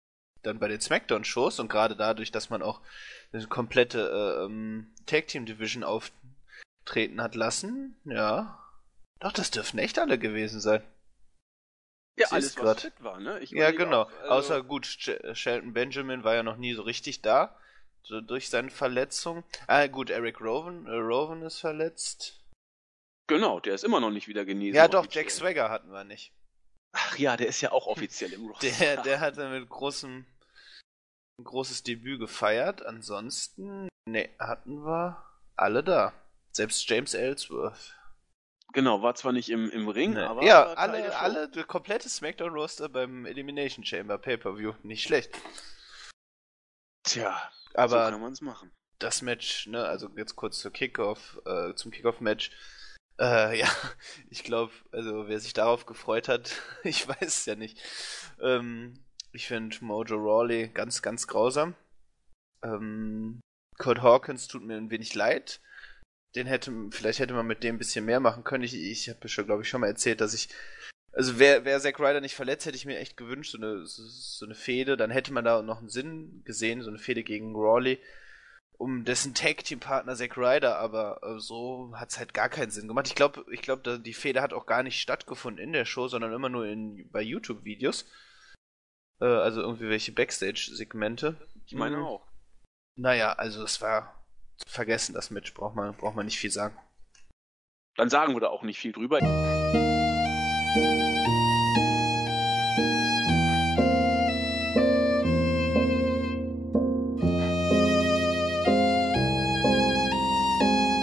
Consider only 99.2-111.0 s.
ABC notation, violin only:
X:1
M:4/4
L:1/8
Q:1/4=61
K:Eb
V:1 name="Violin"
e f g2 b a g a | g f =e d c2 z2 | e3 f a2 b a |]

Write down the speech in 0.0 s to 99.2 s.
dann bei den SmackDown-Shows und gerade dadurch, dass man auch eine komplette äh, ähm, Tag Team Division auftreten hat lassen, ja, Doch, das dürften echt alle gewesen sein. Ja, alles, was fit war, ne? Ja, genau. Auch, also Außer gut, Shelton Benjamin war ja noch nie so richtig da. Durch seine Verletzung. Ah, gut, Eric Rowan, äh, Rowan ist verletzt. Genau, der ist immer noch nicht wieder genesen. Ja, doch, Jack Swagger hatten wir nicht. Ach ja, der ist ja auch offiziell im Roster. Der, der hatte mit großem ein großes Debüt gefeiert. Ansonsten, ne, hatten wir alle da. Selbst James Ellsworth. Genau, war zwar nicht im, im Ring, nee. aber. Ja, alle, alle, der komplette Smackdown-Roster beim Elimination Chamber Pay-Per-View. Nicht schlecht. Tja, aber so kann man's machen. Das Match, ne, also jetzt kurz zur Kickoff, äh, zum Kickoff-Match. Äh, ja, ich glaube, also wer sich darauf gefreut hat, ich weiß es ja nicht. Ähm, ich finde Mojo Rawley ganz, ganz grausam. Ähm, Kurt Hawkins tut mir ein wenig leid den hätte, vielleicht hätte man mit dem ein bisschen mehr machen können. Ich, ich habe schon, glaube ich, schon mal erzählt, dass ich, also wäre wär Zack Ryder nicht verletzt, hätte ich mir echt gewünscht, so eine, so, eine Fehde, dann hätte man da noch einen Sinn gesehen, so eine Fehde gegen Rawley, um dessen Tag-Team-Partner Zack Ryder, aber äh, so hat's halt gar keinen Sinn gemacht. Ich glaube, ich glaube, die Fehde hat auch gar nicht stattgefunden in der Show, sondern immer nur in, bei YouTube-Videos. Äh, also irgendwie welche Backstage-Segmente. Ich meine mhm. auch. Naja, also es war vergessen, das Match. Braucht man, braucht man nicht viel sagen. Dann sagen wir da auch nicht viel drüber.